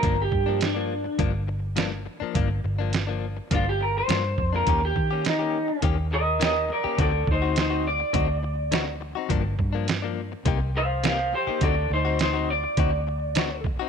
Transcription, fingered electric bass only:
X:1
M:4/4
L:1/16
Q:1/4=104
K:Gm
V:1 name="Fingered electric bass" clef=bass
G,,,2 G,,6 G,,,6- G,,, z | G,,,2 G,,,6 G,,,4 G,,2 F,,2 | E,,2 E,6 E,,6- E,, z | D,,2 D,,6 D,,8 |
G,,,2 G,,6 C,,6- C,, z | D,,2 D,,6 D,,8 |]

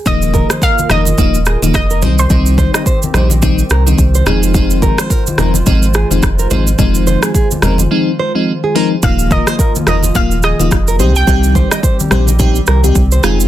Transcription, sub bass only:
X:1
M:4/4
L:1/16
Q:"Swing 16ths" 1/4=107
K:Fm
V:1 name="Sub bass" clef=bass
E,,,3 z3 F,,,2 E,,,3 E,,, F,,,2 C,,2 | C,,3 z3 B,,,4 C,,2 C,,2 F,,,2- | F,,,3 z3 F,,,2 A,,,3 F,,, F,,,2 A,,,2 | F,,,3 z3 F,,,2 z8 |
E,,,3 z3 F,,,2 E,,,3 E,,, F,,,2 C,,2 | C,,3 z3 B,,,4 C,,2 C,,2 F,,,2 |]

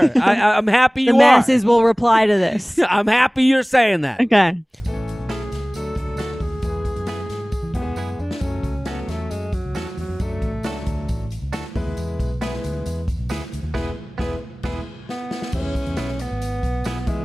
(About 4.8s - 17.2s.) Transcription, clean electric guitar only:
X:1
M:4/4
L:1/16
Q:1/4=135
K:Emix
V:1 name="Clean electric guitar"
z4 [CEA] z6 z [DFA] z3 | z4 [B,EG] z6 z [B,EG] z3 | z4 [CFA] z6 z [CFA] z3 | z4 [DFA] z6 z [DFA] z3 |
z4 [B,EG] z6 z [B,EG] z3 | [B,EG]2 z2 [B,EG]2 z2 [B,EG]2 z6 | z4 [B,EG] z6 z [B,EG] z3 |]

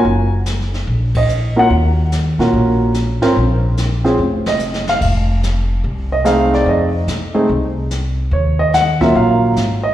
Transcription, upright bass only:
X:1
M:4/4
L:1/8
Q:"Swing" 1/4=145
K:Ebdor
V:1 name="Upright bass" clef=bass
G,,,4 B,,,4 | E,,3 B,, B,,,3 A,,, | B,,,4 F,,,4 | F,,,4 C,,4 |
F,,2 C,2 C,,4 | E,,4 B,,,2 A,,,2 |]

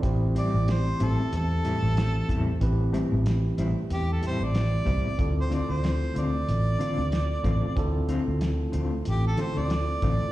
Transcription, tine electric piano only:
X:1
M:4/4
L:1/8
Q:"Swing 16ths" 1/4=93
K:Am
V:1 name="Tine electric piano"
[CEGc]8 | [CEGB]8 | [CEFA]8 | [CEFA]4- [CEFA] [CEFA]3 |]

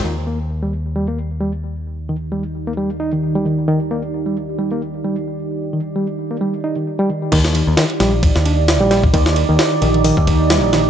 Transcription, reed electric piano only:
X:1
M:4/4
L:1/16
Q:"Swing 16ths" 1/4=132
K:Eb
V:1 name="Reed electric piano" clef=bass
E, z B, z2 G, z2 G, B, z2 G, z3 | z2 E, z G, z2 B, G, z E E,2 G, E,2 | E, z B, z2 G, z2 G, B, z2 G, z3 | z2 E, z G, z2 B, G, z E E,2 G, E,2 |
E, z E,2 E, z G, z3 D z2 G, G, z | E, z2 E,3 E, E, E, z3 G,2 E, z |]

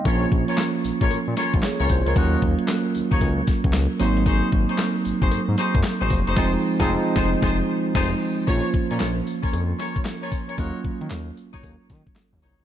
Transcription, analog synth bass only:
X:1
M:4/4
L:1/16
Q:"Swing 16ths" 1/4=114
K:Bbm
V:1 name="Analog synth bass" clef=bass
B,,,2 B,,, z3 B,,, B,,, B,, B,, z B,,, z D,, C,, D,, | E,,2 E,, z3 E,, E,, D,,2 z D,, D,, z A,,,2- | A,,,2 A,,, z3 A,,, A,,, A,, A,, z G,, z A,,, F,,, G,,, | F,,,2 z F,,,2 z F,,,2 F,,,2 z2 F,,,2 z2 |
B,,, z B,, B,, B,,,2 z2 F,,2 z6 | E,, z E, E, E,,2 z2 E,, z E, z2 E,, C,, D,, |]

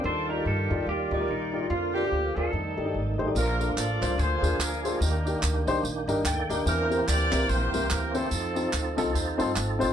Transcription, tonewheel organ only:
X:1
M:4/4
L:1/8
Q:"Swing" 1/4=145
K:Bb
V:1 name="Tonewheel organ"
z8 | z8 | z8 | z6 [Adg] [DG]- |
[DG] z6 z | z8 |]
V:2 name="Tonewheel organ"
[E,G,Fd]8 | [C,D,F,B,F]4 [E,G,A,E]4 | [F,B,_D=DF]4 [F,B,_D=D_A]4 | [E,B,DG]8 |
[=E,B,CG]8 | [F,CEA]8 |]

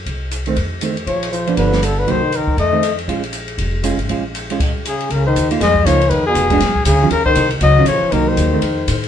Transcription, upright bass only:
X:1
M:4/4
L:1/8
Q:"Swing" 1/4=238
K:Bbm
V:1 name="Upright bass" clef=bass
C,,4 F,,4 | B,,,4 =G,,,4 | C,,3 z F,,4 | B,,,4 F,,,3 A,,, |
B,,,4 z4 | [K:Db] D,,2 E,,2 F,,2 D,,2 | F,,2 F,,,2 B,,,2 =D,,2 | E,,2 C,,2 D,,2 B,,, z |
C,,2 E,,2 F,,2 =A,,2 |]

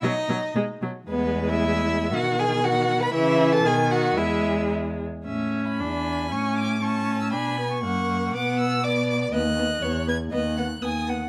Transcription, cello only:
X:1
M:2/4
L:1/8
Q:1/4=118
K:E
V:1 name="Cello" clef=bass
B,, B,, B,, B,, | E,,4 | B,,4 | C,2 B,,2 |
E,,3 z | [K:A] A,,2 E,,2 | A,,4 | B,,2 F,,2 |
B,,4 | [K:Bmix] D,,2 E,,2 | D,,2 D,,2 |]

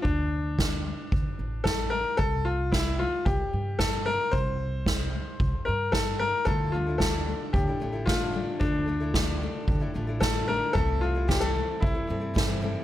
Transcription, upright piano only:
X:1
M:4/4
L:1/16
Q:1/4=112
K:Dm
V:1 name="Upright piano"
D12 A2 B2 | A2 F2 E2 F2 G4 A2 B2 | c8- c2 B2 A2 B2 | A2 F2 A4 G4 F4 |
D12 A2 B2 | A2 F2 G A3 E8 |]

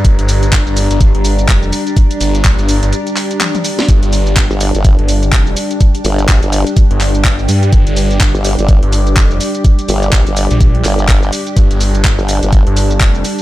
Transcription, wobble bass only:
X:1
M:4/4
L:1/16
Q:"Swing 16ths" 1/4=125
K:Gm
V:1 name="Wobble bass" clef=bass
z16 | z16 | z4 z G,,,2 G,,,2 z6 z | z2 G,,,2 B,,, G,,,2 z8 z |
z4 z G,,,2 G,,,2 z6 z | z2 G,,,2 B,,, G,,,2 z3 G,,,4 z2 | z4 z G,,,2 G,,,2 z6 z |]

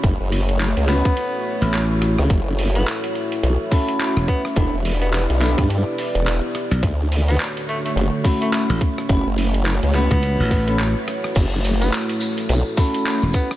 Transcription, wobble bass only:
X:1
M:4/4
L:1/16
Q:"Swing 16ths" 1/4=106
K:F#m
V:1 name="Wobble bass" clef=bass
F,,, F,,,4 C,,2 z8 C,, | F,,,4 z4 B,,, z6 z | E,,, E,,,4 B,,,2 =G,,2 z2 E,,,2 z3 | D,,4 z4 F,,, z6 z |
F,,, F,,,4 C,,2 z8 z | F,,,4 z4 B,,, z6 z |]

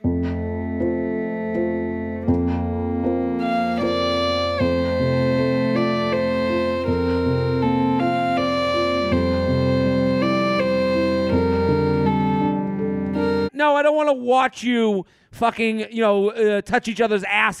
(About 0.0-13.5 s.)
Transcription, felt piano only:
X:1
M:3/4
L:1/8
Q:1/4=80
K:F
V:1 name="Felt piano"
F,,2 [A,Fc]2 [A,Fc]2 | F,,2 [B,Fc]2 [B,Fc]2 | F,, C, A, F c F | F,, C, B, F c F |
F,, C, G, E c E | F,, D, G, D A D |]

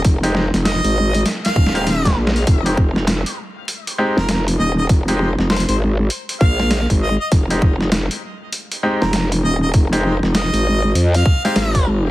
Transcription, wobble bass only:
X:1
M:4/4
L:1/16
Q:"Swing 16ths" 1/4=99
K:Fm
V:1 name="Wobble bass" clef=bass
F,,,3 F,,,2 A,,,3 z2 E,,,4 B,,,2 | F,,,2 F,,,3 z6 F,,,3 E,,,2 | F,,,3 F,,,2 A,,,3 z2 B,,,3 A,,,2 z | F,,,2 F,,,3 z6 F,,,3 E,,,2 |
F,,,3 F,,,2 A,,,3 F,,2 z2 A,,,4 |]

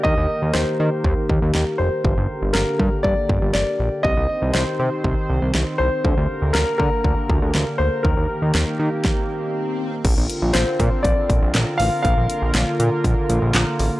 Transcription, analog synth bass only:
X:1
M:4/4
L:1/16
Q:1/4=120
K:Bb
V:1 name="Analog synth bass" clef=bass
E,, E,, z E,, E,, z E, z E,, z E,, E,, E,, z F,,, z | G,,, G,,, z G,,, G,,, z G,, z G,,, z G,,, G,,, G,,, z B,,, z | C,, C,, z C,, C,, z C, z C,, z C,, C,, C,, z C,, z | D,, D,, z D,, D,, z D, z D,, z D,, D,, D,, z D,, z |
E,, E,, z E,, E,, z E, z8 z | B,,, B,,, z B,,, B,,, z B,, z B,,, z B,,, B,,, B,,, z A,,, z | B,,, B,,, z B,,, B,,, z B,, z B,,, z B,,, B,,, B,,, z A,,, z |]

